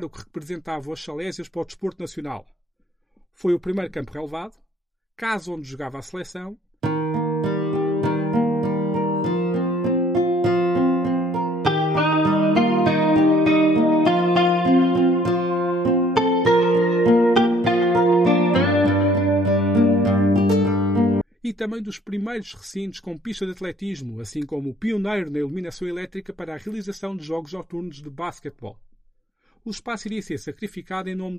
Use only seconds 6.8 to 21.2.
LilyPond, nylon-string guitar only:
\new Staff \with { instrumentName = "Nylon-string guitar" } { \time 4/4 \key ees \lydian \tempo 4 = 100 ees8 bes8 g8 g'8 ees8 bes8 g8 bes'8 | f8 c'8 c'8 f'8 f8 c'8 c'8 bes'8 | ees8 ees'8 g8 bes8 ees8 g'8 g8 bes8 | f8 f'8 c'8 c'8 f4 c'8 c'8 |
f8 d'8 bes8 bes8 f8 bes'8 bes8 g,8 | g,8 d'8 g8 bes8 g,8 g'16 a'16 g8 bes8 | }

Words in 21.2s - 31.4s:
e também dos primeiros recintos com pista de atletismo, assim como o pioneiro na iluminação elétrica para a realização de jogos noturnos de basquetebol. O espaço iria ser sacrificado em nome